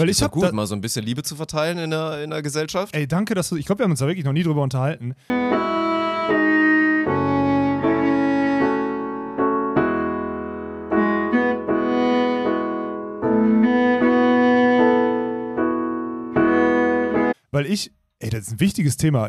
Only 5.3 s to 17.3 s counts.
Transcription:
5.30 7.03 E2 soft
5.30 7.02 E3 soft
5.30 5.51 G#3 medium
5.30 5.54 B3 medium
5.30 5.51 E4 medium
5.30 5.52 F#4 medium
5.30 5.48 G#4 medium
5.51 6.25 G#3 medium
5.51 6.25 E4 medium
5.51 6.32 E4 medium
5.51 6.25 F#4 medium
6.29 7.02 G#3 medium
6.29 7.07 D#4 medium
6.29 7.03 F#4 soft
6.29 7.03 G#4 soft
7.06 9.72 F#1 soft
7.06 9.72 F#2 soft
7.06 7.80 A3 medium
7.06 7.80 C#4 soft
7.06 7.80 C#4 medium
7.06 7.80 F#4 medium
7.83 8.56 A3 medium
7.83 8.57 C#4 medium
7.83 9.34 C#4 medium
7.83 8.57 E4 medium
8.60 9.33 A3 medium
8.60 9.34 C#4 medium
8.60 9.34 F#4 medium
9.38 9.76 A3 medium
9.38 9.76 C#4 medium
9.38 9.75 F#4 medium
9.76 12.80 E2 medium
9.76 12.80 E3 medium
9.76 10.85 G#3 medium
9.76 10.86 E4 medium
9.76 10.86 F#4 medium
10.91 11.64 G#3 medium
10.91 11.28 G#3 medium
10.91 11.64 E4 medium
10.91 11.65 F#4 medium
11.32 11.49 B3 medium
11.68 12.41 G#3 medium
11.68 12.81 B3 medium
11.68 12.41 E4 medium
11.68 12.42 F#4 medium
12.45 13.18 G#3 medium
12.45 13.19 E4 soft
12.45 13.19 F#4 medium
13.22 16.32 B1 soft
13.22 16.32 B2 soft
13.22 13.65 A3 medium
13.22 13.96 B3 medium
13.22 13.96 E4 soft
13.22 13.96 A4 medium
13.63 14.01 B3 medium
14.00 14.74 B3 medium
14.00 15.54 B3 medium
14.00 14.74 E4 medium
14.00 14.75 F#4 medium
14.78 15.53 B3 medium
14.78 15.53 E4 soft
14.78 15.54 A4 medium
15.57 16.32 B3 medium
15.57 16.32 E4 medium
15.57 16.32 F#4 medium
16.36 17.33 E2 soft
16.36 17.33 E3 medium
16.36 17.10 G#3 medium
16.36 17.10 B3 medium
16.36 17.10 E4 medium
16.36 17.10 F#4 medium
17.14 17.33 G#3 medium
17.14 17.33 B3 medium
17.14 17.33 E4 medium
17.14 17.33 G#4 medium

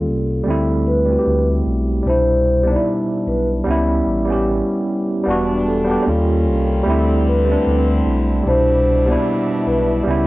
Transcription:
0.00 0.37 G3 medium
0.00 0.38 A#3 medium
0.00 0.39 C#4 medium
0.00 0.40 F4 medium
0.00 0.87 A4 medium
0.06 0.41 C2 medium
0.44 1.16 D2 medium
0.44 1.00 G3 medium
0.44 1.01 A3 medium
0.48 1.02 C4 medium
0.48 1.03 E4 medium
0.87 1.45 B4 medium
1.05 1.95 G3 medium
1.05 1.96 A3 medium
1.10 1.97 C4 medium
1.10 1.16 F#4 soft
1.19 2.01 G4 medium
1.27 1.61 D2 medium
1.66 2.01 B1 loud
2.03 2.76 C2 loud
2.03 2.60 B2 medium
2.03 2.59 G3 medium
2.07 2.61 D4 medium
2.07 2.63 E4 medium
2.07 2.65 C5 medium
2.63 3.63 G3 medium
2.63 3.64 B3 medium
2.67 3.66 D4 medium
2.67 2.75 D#4 medium
2.67 2.85 D5 medium
2.76 3.69 E4 medium
3.27 3.61 B1 medium
3.27 3.47 B4 medium
3.64 4.01 C#2 loud
3.64 4.20 G3 medium
3.64 4.21 B3 medium
3.68 4.22 C#4 medium
3.68 4.23 E4 loud
4.07 4.61 A1 medium
4.25 5.15 G3 medium
4.25 5.16 B3 medium
4.30 5.17 C#4 medium
4.30 5.18 G4 medium
5.24 5.97 E1 loud
5.24 6.05 E3 medium
5.24 5.80 G3 medium
5.24 8.43 G3 medium
5.24 5.81 B3 medium
5.24 6.05 D4 medium
5.28 5.82 D4 medium
5.28 5.83 F#4 medium
5.67 7.23 A4 medium
5.84 6.01 G3 medium
5.84 6.05 B3 medium
5.89 6.07 D4 medium
5.89 6.08 G4 medium
6.02 6.76 G3 medium
6.02 6.78 A#3 medium
6.02 6.85 C#4 medium
6.06 6.48 D#2 loud
6.06 6.86 D#3 medium
6.06 6.79 C#4 medium
6.06 6.85 F4 medium
6.06 6.80 F4 medium
6.47 6.81 C2 medium
6.83 7.56 D2 loud
6.83 8.44 D3 medium
6.83 7.39 G3 medium
6.83 7.41 A3 medium
6.83 8.44 C4 medium
6.83 10.26 E4 medium
6.88 7.42 C4 medium
6.88 7.43 E4 medium
7.28 7.85 B4 medium
7.45 8.35 G3 medium
7.45 8.36 A3 medium
7.50 8.37 C4 medium
7.50 8.38 D4 medium
7.67 8.01 D2 loud
8.06 8.41 B1 loud
8.43 9.16 C2 loud
8.43 10.04 B2 medium
8.43 9.01 B2 medium
8.43 8.99 G3 medium
8.43 10.04 D4 medium
8.47 9.02 D4 medium
8.47 9.03 E4 medium
8.47 9.05 C5 medium
9.06 10.03 G3 medium
9.06 10.05 B3 medium
9.06 9.25 D5 medium
9.10 10.07 D4 medium
9.10 10.08 E4 medium
9.67 10.01 B1 medium
9.67 9.87 B4 medium
10.04 10.26 C#2 loud
10.04 10.26 C#3 medium
10.04 10.26 G3 medium
10.04 10.26 B3 medium
10.08 10.26 C#4 medium
10.08 10.26 E4 medium

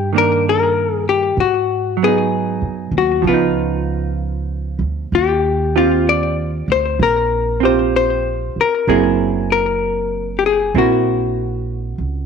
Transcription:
0.00 1.34 G2 medium
0.00 0.13 A#3 soft
0.13 1.38 D#3 soft
0.13 1.39 A#3 soft
0.13 1.39 D4 soft
0.18 0.45 A#4 medium
0.49 0.94 A#4 medium
0.94 1.05 G#4 medium
1.09 1.37 G4 medium
1.37 2.58 G#2 medium
1.37 1.97 F#4 medium
1.97 3.22 F#3 soft
2.03 3.27 B3 soft
2.03 2.97 G#4 medium
2.08 3.29 D#4 soft
2.61 2.91 F#2 soft
2.91 3.21 D#2 medium
2.98 3.25 F#4 medium
3.22 4.76 C#2 medium
3.22 5.11 F3 soft
3.27 5.14 B3 soft
3.27 4.78 F4 soft
3.33 5.16 D#4 soft
4.79 5.09 D2 medium
5.12 6.64 D#2 medium
5.12 5.77 G4 medium
5.76 7.59 C4 soft
5.76 7.62 F4 soft
5.76 6.08 F4 medium
5.76 7.62 G4 soft
6.09 6.65 D5 medium
6.68 6.97 D2 medium
6.68 6.99 C5 medium
6.99 8.51 A#1 medium
6.99 7.65 A#4 medium
7.60 8.86 C4 soft
7.60 8.87 F4 soft
7.60 8.87 G4 soft
7.65 7.95 C5 medium
7.96 8.58 C5 medium
8.56 muted upright bass stroke soft
8.61 8.87 A#4 medium
8.87 10.70 F#1 medium
8.87 12.26 F#3 soft
8.87 10.74 C4 soft
8.87 10.75 E4 soft
8.87 9.52 G#4 medium
8.87 10.76 A#4 soft
9.52 10.37 A#4 medium
10.39 10.45 G4 soft
10.46 10.76 G#4 medium
10.74 11.94 A#1 medium
10.74 12.26 C4 soft
10.74 12.26 E4 soft
10.74 12.26 F#4 medium
10.74 12.26 A#4 soft
11.98 12.26 C#2 soft

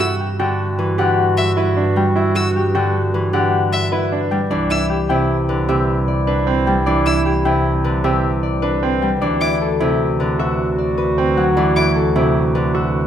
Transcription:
0.00 4.39 G2 medium
0.00 1.95 G3 medium
0.00 4.27 F#4 medium
0.00 0.26 F#4 medium
0.00 0.19 G4 medium
0.00 2.92 D5 medium
0.00 1.37 E5 medium
0.00 0.38 G5 medium
0.00 0.15 E6 medium
0.20 2.55 G4 medium
0.39 0.97 D3 medium
0.39 0.65 F#4 medium
0.39 1.95 G5 medium
0.79 3.13 E3 medium
0.79 1.56 B4 medium
0.98 2.74 D3 medium
0.98 1.24 G4 medium
0.98 3.32 F#5 medium
1.37 1.52 E5 medium
1.37 2.15 E5 medium
1.57 1.82 E4 medium
1.57 3.13 B4 medium
1.77 2.02 D4 medium
1.96 4.30 G3 medium
1.96 2.74 G5 medium
2.16 2.41 E4 medium
2.16 3.71 E5 medium
2.35 2.61 F#4 medium
2.35 2.50 E6 medium
2.56 4.89 G4 medium
2.75 3.32 D3 medium
2.75 3.00 F#4 medium
2.75 4.30 G5 medium
3.14 4.50 E3 medium
3.14 3.91 B4 medium
3.33 4.52 D3 medium
3.33 3.59 G4 medium
3.33 4.53 F#5 medium
3.72 5.67 E5 medium
3.72 3.87 E5 medium
3.92 4.18 E4 medium
3.92 5.48 B4 medium
4.12 4.37 D4 medium
4.31 6.66 G3 medium
4.31 5.08 G5 medium
4.50 9.10 C2 medium
4.50 6.86 E3 medium
4.50 4.76 D4 medium
4.50 8.98 E4 medium
4.50 6.07 D5 medium
4.70 4.96 E4 medium
4.70 4.85 E6 medium
4.90 7.24 G4 medium
5.09 5.67 C3 medium
5.09 5.35 E4 medium
5.09 6.65 G5 medium
5.49 7.83 D3 medium
5.49 6.26 B4 medium
5.68 7.44 C3 medium
5.68 5.94 G4 medium
5.68 8.03 E5 medium
6.08 6.85 D5 medium
6.27 6.53 D4 medium
6.27 7.83 B4 medium
6.47 6.72 C4 medium
6.67 9.01 G3 medium
6.67 7.44 G5 medium
6.86 9.20 E3 medium
6.86 7.12 D4 medium
6.86 8.42 D5 medium
7.06 7.31 E4 medium
7.06 7.21 E6 medium
7.25 9.23 G4 medium
7.45 8.03 C3 medium
7.45 7.71 E4 medium
7.45 9.01 G5 medium
7.84 9.23 D3 medium
7.84 8.61 B4 medium
8.04 9.23 C3 medium
8.04 8.29 G4 medium
8.04 10.38 E5 medium
8.43 9.20 D5 medium
8.62 8.88 D4 medium
8.62 10.19 B4 medium
8.83 9.08 C4 medium
9.02 9.23 G3 medium
9.02 9.23 G5 medium
9.21 13.06 D2 medium
9.21 11.56 E3 medium
9.21 9.47 D4 medium
9.21 13.06 F#4 medium
9.21 10.77 D5 medium
9.41 9.67 E4 medium
9.41 9.56 D6 medium
9.61 11.94 A4 medium
9.80 12.14 C3 medium
9.80 10.06 E4 medium
10.20 12.54 D3 medium
10.20 10.96 B4 medium
10.39 10.65 F#4 medium
10.39 12.73 E5 medium
10.78 11.56 D5 medium
10.98 12.54 B4 medium
11.18 11.43 C4 medium
11.37 13.06 F#3 medium
11.37 13.06 F#5 medium
11.57 13.06 E3 medium
11.57 11.82 D4 medium
11.57 13.06 D5 medium
11.76 12.02 E4 medium
11.76 11.91 D6 medium
11.96 13.06 A4 medium
12.16 13.06 C3 medium
12.16 12.41 E4 medium
12.55 13.06 D3 medium
12.55 13.06 B4 medium
12.74 13.00 F#4 medium
12.74 13.06 E5 medium

